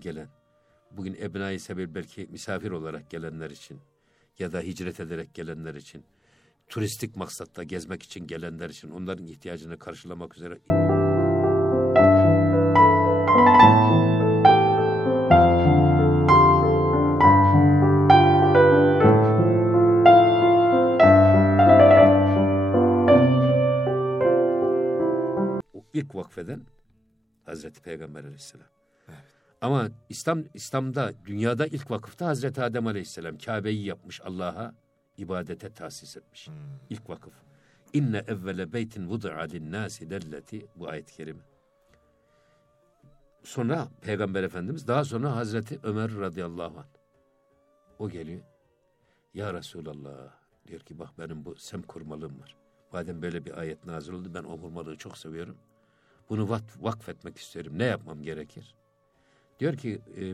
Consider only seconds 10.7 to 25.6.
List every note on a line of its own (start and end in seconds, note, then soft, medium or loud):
10.70 11.99 G2 soft
10.70 12.01 E3 soft
10.70 11.72 C4 soft
10.70 11.17 F4 soft
10.70 10.89 G4 soft
10.70 11.15 E5 medium
10.70 12.01 G5 medium
10.89 11.33 G4 soft
11.17 11.44 F4 soft
11.44 11.88 G4 soft
11.72 11.99 C4 soft
11.96 13.59 G2 soft
11.96 12.78 E5 medium
12.24 12.68 E3 soft
12.53 12.96 B4 soft
12.75 13.06 A4 soft
12.75 13.27 B5 medium
13.06 13.51 B4 soft
13.28 13.37 C6 medium
13.35 13.63 B3 soft
13.35 13.46 B5 medium
13.46 13.54 A5 medium
13.54 13.63 B5 medium
13.59 15.32 A2 medium
13.59 14.47 A5 medium
13.90 14.37 E3 soft
14.20 14.66 A4 soft
14.45 14.77 G4 soft
14.45 15.34 G5 medium
14.77 15.24 A4 soft
15.05 15.35 C4 soft
15.30 17.18 F2 medium
15.30 16.30 F5 medium
15.65 16.19 D3 soft
15.99 16.51 A4 soft
16.28 16.64 G4 soft
16.28 17.22 C6 medium
16.63 17.12 A4 soft
16.93 17.24 D4 soft
17.21 18.99 G2 medium
17.21 18.11 B5 medium
17.53 18.01 D3 soft
17.82 18.30 G4 soft
18.10 18.42 F4 soft
18.10 18.55 G5 medium
18.42 18.90 G4 soft
18.55 19.02 B4 medium
18.72 19.03 D4 soft
19.00 21.00 A2 medium
19.00 20.07 A4 medium
19.38 19.96 F3 soft
19.74 20.29 F4 soft
20.06 20.42 E4 soft
20.06 21.02 F5 medium
20.42 20.92 F4 soft
20.72 21.03 C4 soft
21.00 21.97 G2 medium
21.00 21.58 E5 medium
21.34 21.86 G3 soft
21.59 21.69 F5 medium
21.66 21.97 C4 soft
21.66 21.97 E4 soft
21.66 21.80 E5 medium
21.79 21.90 D5 medium
21.91 22.01 E5 medium
21.97 23.08 G2 soft
21.97 23.06 D5 medium
22.36 22.96 G3 soft
22.74 23.08 B3 soft
22.74 23.08 F4 soft
23.08 25.33 C3 soft
23.08 24.23 D5 medium
23.49 24.09 C4 soft
23.87 24.47 G4 soft
24.21 24.62 F4 soft
24.21 25.60 C5 medium
24.62 25.22 G4 soft
25.00 25.59 E4 soft
25.37 25.60 G3 soft